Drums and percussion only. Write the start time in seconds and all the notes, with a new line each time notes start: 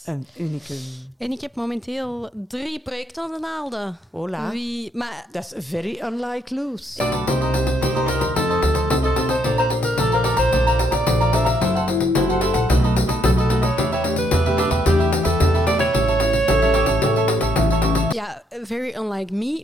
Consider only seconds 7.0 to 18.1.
7.00 pandeiro
7.12 pandeiro
7.27 pandeiro
7.42 pandeiro
7.54 pandeiro
7.67 pandeiro
7.82 pandeiro
7.96 pandeiro
8.08 pandeiro
8.21 pandeiro
8.36 pandeiro
8.51 pandeiro
8.62 pandeiro
8.75 pandeiro
8.90 pandeiro
9.04 pandeiro
9.16 pandeiro
9.29 pandeiro
9.44 pandeiro
9.58 pandeiro
9.70 pandeiro
9.83 pandeiro
9.98 pandeiro
10.12 pandeiro
10.24 pandeiro
10.37 pandeiro
10.52 pandeiro
10.67 pandeiro
10.79 pandeiro
10.92 pandeiro
11.07 pandeiro
11.21 pandeiro
11.33 pandeiro
11.46 pandeiro
11.61 pandeiro
11.76 pandeiro
11.88 pandeiro
12.00 pandeiro
12.15 pandeiro
12.30 pandeiro
12.41 pandeiro
12.54 pandeiro
12.70 pandeiro
12.84 pandeiro
12.96 pandeiro
13.09 pandeiro
13.24 pandeiro
13.38 pandeiro
13.50 pandeiro
13.63 pandeiro
13.78 pandeiro
13.93 pandeiro
14.04 pandeiro
14.16 pandeiro
14.31 pandeiro
14.46 pandeiro
14.58 pandeiro
14.71 pandeiro
14.86 pandeiro
15.00 pandeiro
15.12 pandeiro
15.25 pandeiro
15.40 pandeiro
15.55 pandeiro
15.67 pandeiro
15.79 pandeiro
15.94 pandeiro
16.08 pandeiro
16.20 pandeiro
16.33 pandeiro
16.48 pandeiro
16.62 pandeiro
16.74 pandeiro
16.86 pandeiro
17.02 pandeiro
17.16 pandeiro
17.28 pandeiro
17.41 pandeiro
17.56 pandeiro
17.70 pandeiro
17.82 pandeiro
17.95 pandeiro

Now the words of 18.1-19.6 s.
ja, very unlike me.